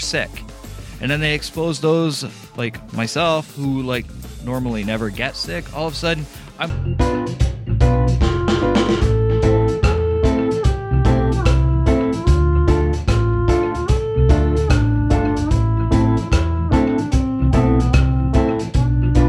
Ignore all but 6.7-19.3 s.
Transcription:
Already playing: fingered electric bass F1
6.85 tonewheel organ B2 F3
7.00 reed electric piano B3 D4 F4 B4, tonewheel organ B3 D4 F4, clean electric guitar D4 F4 B4, kick, closed hi-hat
7.26 tonewheel organ B2 F3, muted clean electric guitar stroke, closed hi-hat
7.40 kick, closed hi-hat
7.67 fingered electric bass A1, tonewheel organ B2 F3
7.81 fingered electric bass B1, tonewheel organ B3 D4 F4, reed electric piano B3 D4 F4 B4, clean electric guitar D4 F4 B4, kick, closed hi-hat
8.07 tonewheel organ B2 F3, muted clean electric guitar stroke, closed hi-hat
8.21 fingered electric bass F1, duduk F4, kick, snare
8.48 tonewheel organ B2 F3, snare
8.62 fingered electric bass G1, tonewheel organ B3 D4 F4, reed electric piano B3 D4 F4 B4, clean electric guitar D4 F4 B4
8.75 snare
8.89 tonewheel organ B2 F3, snare
9.01 fingered electric bass A1, duduk A4, kick, closed hi-hat
9.29 tonewheel organ A2 E3
9.42 fingered electric bass A1, reed electric piano A3 C4 E4 A4, tonewheel organ A3 C4 E4, clean electric guitar C4 E4 A4, kick, closed hi-hat
9.68 tonewheel organ A2 E3, closed hi-hat
9.82 fingered electric bass E2, duduk A4, kick, cross-stick, closed hi-hat
10.11 tonewheel organ A2 E3
10.23 reed electric piano A3 C4 E4 A4, tonewheel organ A3 C4 E4, clean electric guitar C4 E4 A4, kick, closed hi-hat
10.50 tonewheel organ A2 E3, muted clean electric guitar stroke, closed hi-hat
10.63 duduk G4, kick, closed hi-hat
10.91 fingered electric bass C2, tonewheel organ A2 E3
11.05 fingered electric bass B1, reed electric piano A3 C4 E4 A4, tonewheel organ A3 C4 E4, clean electric guitar C4 E4 A4, kick, closed hi-hat
11.32 tonewheel organ A2 E3, muted clean electric guitar stroke, closed hi-hat
11.43 fingered electric bass C2, duduk E4, kick, cross-stick, closed hi-hat
11.73 tonewheel organ A2 E3
11.86 reed electric piano A3 C4 E4 A4, tonewheel organ A3 C4 E4, clean electric guitar C4 E4 A4, kick, closed hi-hat
12.12 tonewheel organ A2 E3, closed hi-hat
12.25 fingered electric bass D2, duduk F4, kick, closed hi-hat
12.53 tonewheel organ D2 A2
12.67 fingered electric bass D2, reed electric piano A3 D4 F4 A4, tonewheel organ A3 D4 F4, clean electric guitar D4 F4 A4, kick, closed hi-hat
12.93 tonewheel organ D2 A2, closed hi-hat
13.07 fingered electric bass A1, duduk F4, kick, cross-stick, closed hi-hat
13.34 tonewheel organ D2 A2
13.48 tonewheel organ A3 D4 F4, reed electric piano A3 D4 F4 A4, clean electric guitar D4 F4 A4, kick, closed hi-hat
13.74 tonewheel organ D2 A2, muted clean electric guitar stroke, closed hi-hat
13.88 duduk A4, kick, closed hi-hat
14.15 fingered electric bass C2, tonewheel organ D2 A2
14.29 fingered electric bass D2, reed electric piano A3 D4 F4 A4, tonewheel organ A3 D4 F4, clean electric guitar D4 F4 A4, kick, closed hi-hat
14.55 tonewheel organ D2 A2, muted clean electric guitar stroke, closed hi-hat
14.69 fingered electric bass A1, duduk D4, kick, cross-stick, closed hi-hat
14.96 tonewheel organ D2 A2
15.10 fingered electric bass G1, reed electric piano A3 D4 F4 A4, tonewheel organ A3 D4 F4, clean electric guitar D4 F4 A4, kick, closed hi-hat
15.36 tonewheel organ D2 A2, closed hi-hat
15.50 fingered electric bass A1, duduk E4, kick, closed hi-hat
15.77 tonewheel organ A2 E3
15.91 fingered electric bass A1, reed electric piano A3 C4 E4 A4, tonewheel organ A3 C4 E4, clean electric guitar C4 E4 A4, kick, closed hi-hat
16.17 tonewheel organ A2 E3, closed hi-hat
16.30 fingered electric bass E2, duduk E4, kick, cross-stick, closed hi-hat
16.58 tonewheel organ A2 E3
16.71 reed electric piano A3 C4 E4 A4, tonewheel organ A3 C4 E4, clean electric guitar C4 E4 A4, duduk D4, kick, closed hi-hat
16.98 tonewheel organ A2 E3, muted clean electric guitar stroke, closed hi-hat
17.11 duduk C4, kick, closed hi-hat
17.39 fingered electric bass C2, tonewheel organ A2 E3
17.52 fingered electric bass B1, reed electric piano A3 C4 E4 A4, tonewheel organ A3 C4 E4, duduk B3, clean electric guitar C4 E4 A4, kick, closed hi-hat
17.80 tonewheel organ A2 E3, muted clean electric guitar stroke, closed hi-hat
17.93 fingered electric bass C2, duduk C4, kick, cross-stick, closed hi-hat
18.20 tonewheel organ A2 E3
18.33 reed electric piano A3 C4 E4 A4, tonewheel organ A3 C4 E4, clean electric guitar C4 E4 A4, kick, closed hi-hat
18.59 tonewheel organ A2 E3, closed hi-hat
18.74 fingered electric bass B1, duduk D4, kick, closed hi-hat
19.02 tonewheel organ B2 F3
19.15 fingered electric bass B1, reed electric piano B3 D4 F4 B4, tonewheel organ B3 D4 F4, clean electric guitar D4 F4 B4, kick, closed hi-hat

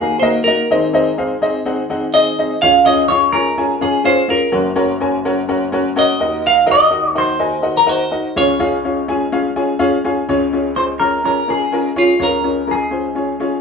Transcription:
Already playing: upright piano D#2 D#3 A#3, clean electric guitar G#4
0.00 upright piano D#4 F#4 A#4 F5
0.19 upright piano A#3 D#4 F#4 A#4 D#5, clean electric guitar C5
0.44 upright piano A#3 D#4 F#4 A#4 D#5, clean electric guitar A#4
0.71 upright piano G#1 G#2 C4 D#4 G#4 C5 D#5
0.93 upright piano C4 D#4 G#4 C5 D#5
1.18 upright piano C4 D#4 G#4 C5 F5
1.42 upright piano C4 D#4 G#4 C5 D#5
1.65 upright piano C4 D#4 G#4 C5 F#5
1.90 upright piano C4 D#4 G#4 C5 F#5
2.14 upright piano C4 D#4 G#4 C5 D#5, clean electric guitar D#5
2.39 upright piano C4 D#4 G#4 C5 D#5
2.62 upright piano C#2 C#3 C#4 F4 G#4 C#5 F5, clean electric guitar F5
2.86 upright piano C#4 F4 G#4 C#5 D#5, clean electric guitar D#5
3.08 upright piano C#4 F4 G#4 C#5 F5, clean electric guitar C#5
3.32 upright piano C#4 F4 G#4 C#5 G#5, clean electric guitar A#4
3.58 upright piano C#4 F4 G#4 C#5 G#5
3.81 upright piano C#4 F4 G#4 C#5 F5, clean electric guitar G#4
4.04 upright piano C#4 F4 G#4 C#5 F5, clean electric guitar C5
4.28 upright piano C#4 F4 G#4 C#5 F5, clean electric guitar A#4
4.52 upright piano F#1 F#2 C#4 F#4 A#4 C#5 F#5
4.76 upright piano C#4 F#4 A#4 C#5 F#5
5.00 upright piano C#4 F#4 A#4 C#5 G#5
5.25 upright piano C#4 F#4 A#4 C#5 F#5
5.48 upright piano C#4 F#4 A#4 C#5 F#5
5.72 upright piano C#4 F#4 A#4 C#5 F#5
5.96 upright piano C#4 F#4 A#4 C#5 F#5, clean electric guitar D#5
6.20 upright piano D#2 D#3 D#4 F#4 A#4 D#5 F#5
6.47 clean electric guitar F5
6.66 upright piano D#4 F#4 A#4 D#5 F5
6.71 clean electric guitar D#5
6.90 upright piano D#4 F#4 A#4 D#5 F#5
7.15 upright piano D#4 F#4 A#4 D#5 F#5, clean electric guitar C5
7.39 upright piano D#4 F#4 A#4 D#5 G#5
7.62 upright piano D#4 F#4 A#4 D#5 F#5
7.77 clean electric guitar A#4
7.86 upright piano D#4 F#4 A#4 D#5 F#5, clean electric guitar C5
8.11 upright piano D#4 F#4 A#4 D#5 F#5
8.36 upright piano C#2 C#3 C#4 F4 G#4 C#5 F5, clean electric guitar C#5
8.59 upright piano C#4 F4 G#4 C#5 F5
8.85 upright piano C#4 F4 G#4 C#5 F5
9.08 upright piano C#4 F4 G#4 C#5 G#5
9.32 upright piano C#4 F4 G#4 C#5 F5
9.56 upright piano C#4 F4 G#4 C#5 G#5
9.79 upright piano C#4 F4 G#4 C#5 F5
10.04 upright piano C#4 F4 G#4 C#5 F5 G#5
10.29 upright piano C#2 C#3 C#4 F4 G#4 C#5
10.53 upright piano C#4 F4 G#4 C#5
10.76 upright piano C#4 F4 G#4 C5, clean electric guitar C5
11.00 upright piano C#4 F4 G#4 C#5, clean electric guitar A#4
11.24 upright piano C#4 F4 G#4 C#5, clean electric guitar A#4
11.48 upright piano C#4 F4 G#4 A#4, clean electric guitar G#4
11.72 upright piano C#4 F4 G#4 A#4
11.96 upright piano C#4 F4 G#4 C#5, clean electric guitar F4
12.19 upright piano C#2 C#3 C#4 F4 G#4 C#5, clean electric guitar A#4
12.44 upright piano C#4 F4 G#4 C#5
12.67 upright piano C#4 F4 G#4 A#4
12.71 clean electric guitar G#4
12.91 upright piano C#4 F4 G#4 C5
13.15 upright piano C#4 F4 G#4 C#5
13.40 upright piano C#4 F4 G#4 C#5

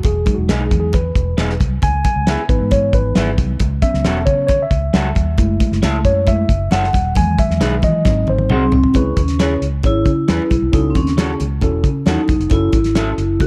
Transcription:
0.03 fingered electric bass E1, tine electric piano G#4, kick, closed hi-hat, muted conga
0.26 tine electric piano F#3 G#3 D#4, kick, closed hi-hat, muted conga
0.34 fingered electric bass E1, tine electric piano F#4
0.49 fingered electric bass B1, clean electric guitar B3 D#4 G#4, tine electric piano G#4, snare, closed hi-hat, high conga
0.71 fingered electric bass E2, kick, closed hi-hat, low conga
0.80 tine electric piano G#4
0.93 tine electric piano B4, kick, closed hi-hat, muted conga, low conga
1.15 fingered electric bass E1, kick, closed hi-hat, muted conga
1.37 fingered electric bass E1, clean electric guitar B3 D#4 G#4, snare, closed hi-hat, high conga
1.50 snare
1.60 fingered electric bass C2, kick, closed hi-hat, high conga
1.82 fingered electric bass C#2, tine electric piano G#5, kick, closed hi-hat, muted conga
2.05 tine electric piano G#5, kick, closed hi-hat, muted conga
2.16 fingered electric bass C#2
2.27 clean electric guitar B3 E4 G#4, snare, closed hi-hat, high conga
2.48 fingered electric bass G#1, tine electric piano E3 B3 D#4 B4, kick, closed hi-hat
2.61 fingered electric bass G#2
2.71 tine electric piano C#5, kick, closed hi-hat, muted conga
2.93 fingered electric bass G#1, tine electric piano B4, kick, closed hi-hat, muted conga
3.15 fingered electric bass G#1, clean electric guitar B3 E4 G#4, snare, closed hi-hat, high conga
3.38 fingered electric bass C2, kick, closed hi-hat, high conga
3.60 fingered electric bass C#2, kick, closed hi-hat, muted conga
3.82 tine electric piano F#3 B3 C#4 E5, kick, closed hi-hat, muted conga
3.94 fingered electric bass C#2, snare
4.04 fingered electric bass E1, clean electric guitar C#4 F#4 A4, snare, closed hi-hat, high conga
4.26 fingered electric bass C#3, tine electric piano C#5, kick, closed hi-hat, low conga
4.47 tine electric piano C#5, kick, closed hi-hat, muted conga, low conga
4.62 tine electric piano E5
4.71 fingered electric bass C#2, kick, closed hi-hat
4.93 fingered electric bass C#2, clean electric guitar C#4 F#4 A4, snare, closed hi-hat, high conga
5.15 fingered electric bass D#2, kick, closed hi-hat, high conga
5.38 fingered electric bass F#1, tine electric piano G#3 A3 E4, kick, closed hi-hat, muted conga
5.60 kick, closed hi-hat, muted conga
5.72 fingered electric bass F#1, snare
5.82 fingered electric bass C#2, clean electric guitar C#4 E4 A4, snare, closed hi-hat, high conga
6.05 fingered electric bass F#2, tine electric piano C#5, kick, closed hi-hat
6.27 tine electric piano G#3 A3 E4 E5, kick, closed hi-hat, muted conga
6.49 fingered electric bass F#1, kick, closed hi-hat
6.71 fingered electric bass F#1, clean electric guitar C#4 E4 A4, tine electric piano F#5, snare, closed hi-hat, high conga
6.84 snare
6.93 fingered electric bass D#1, kick, closed hi-hat, high conga
7.15 fingered electric bass E2, tine electric piano D#3 F#3 G#3 G#5, kick, closed hi-hat, muted conga
7.38 tine electric piano E5, kick, closed hi-hat, muted conga
7.50 fingered electric bass E2, snare
7.60 fingered electric bass B1, clean electric guitar D#4 G#4 B4, snare, closed hi-hat, high conga
7.82 fingered electric bass E3, tine electric piano D#5, kick, closed hi-hat, low conga
8.05 fingered electric bass G#1, tine electric piano F#3 C4 D#4, kick, snare, muted conga, low conga
8.27 fingered electric bass G#1, tine electric piano C5, high tom, muted conga
8.39 high tom
8.49 fingered electric bass C2, vibraphone C4, clean electric guitar D#4 F#4 C5, tine electric piano G#4, mid tom, high conga
8.72 fingered electric bass C2, vibraphone C4, floor tom, high conga
8.84 floor tom
8.94 fingered electric bass C#2, tine electric piano C#3 C#4 E4 G#4 B4, vibraphone C#4, kick, closed hi-hat, muted conga
9.17 fingered electric bass D#2, kick, closed hi-hat, muted conga
9.28 snare, closed hi-hat
9.38 tine electric piano C#4 E4 G#4 C#5, clean electric guitar E4 G#4 B4, snare, closed hi-hat, high conga
9.62 fingered electric bass C#2, closed hi-hat
9.83 fingered electric bass G#1, tine electric piano C#4 E4 G#4 C#5, vibraphone E4, kick, closed hi-hat, muted conga
10.05 fingered electric bass C#3, kick, closed hi-hat, muted conga
10.28 fingered electric bass E2, tine electric piano C#4 E4 G#4 B4, clean electric guitar E4 G#4 B4, snare, closed hi-hat, high conga
10.51 fingered electric bass B1, kick, closed hi-hat, high conga
10.62 fingered electric bass C2
10.72 fingered electric bass C#2, tine electric piano C#3 C#4 E4 F#4 A4, vibraphone D#4, kick, closed hi-hat, muted conga
10.90 vibraphone C4
10.95 fingered electric bass D#2, vibraphone C#4, kick, closed hi-hat, muted conga
11.07 snare, closed hi-hat
11.17 tine electric piano C#4 E4 F#4 G#4, clean electric guitar C#4 F#4 A4, snare, closed hi-hat, high conga
11.40 fingered electric bass C#2, closed hi-hat, low conga
11.61 fingered electric bass E1, tine electric piano C#4 E4 F#4 A4, kick, closed hi-hat, muted conga, low conga
11.84 fingered electric bass C#3, kick, closed hi-hat
12.06 fingered electric bass E2, tine electric piano C#4 E4 F#4 A4, clean electric guitar C#4 F#4 A4, vibraphone D#4, snare, closed hi-hat, high conga
12.28 fingered electric bass E1, kick, closed hi-hat, high conga
12.40 fingered electric bass F1, closed hi-hat
12.50 fingered electric bass F#1, tine electric piano C#4 E4 F#4 A4, vibraphone E4, kick, closed hi-hat, muted conga
12.73 fingered electric bass G#1, kick, closed hi-hat, muted conga
12.84 snare, closed hi-hat
12.95 tine electric piano C#4 E4 F#4 A4, clean electric guitar C#4 E4 A4, snare, closed hi-hat, high conga
13.18 fingered electric bass F#1, closed hi-hat
13.40 fingered electric bass C#2, tine electric piano C#4 E4 F#4 A4, vibraphone F#4, kick, closed hi-hat, muted conga

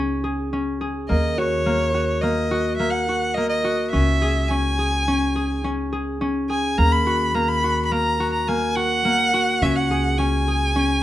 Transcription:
Already playing: upright bass C#2, harp A#3 C#4 F#4 G#4
0.24 harp G#4
0.53 harp C#4
0.81 harp G#4
1.09 upright bass D#2, harp A#3, violin D#5
1.38 harp F#4, violin C#5
1.66 harp A#3
1.94 harp F#4
2.21 harp A#3, violin D#5
2.51 harp F#4
2.77 harp A#3, violin E5
2.90 violin F#5
3.09 harp F#4
3.34 harp A#3, violin D#5
3.49 violin D#5
3.64 harp F#4
3.91 upright bass C#2, harp C#4, violin E5
4.22 harp G#4
4.48 harp C#4, violin G#5
4.79 harp G#4
5.08 harp C#4
5.36 harp G#4
5.64 harp C#4
5.93 harp G#4
6.21 harp C#4
6.50 harp G#4, violin G#5
6.78 upright bass D#2, harp A#3, violin A#5
6.92 violin B5
7.07 harp F#4
7.34 harp A#3, violin A#5
7.48 violin B5
7.64 harp F#4
7.85 violin B5
7.92 harp A#3, violin A#5
8.20 harp F#4
8.33 violin A#5
8.47 harp A#3, violin G#5
8.76 harp F#4, violin F#5
9.05 harp A#3
9.34 harp F#4
9.62 upright bass C#2, harp C#4, violin E5
9.75 violin F#5
9.91 harp G#4
10.18 harp C#4, violin G#5
10.48 harp G#4
10.76 harp C#4

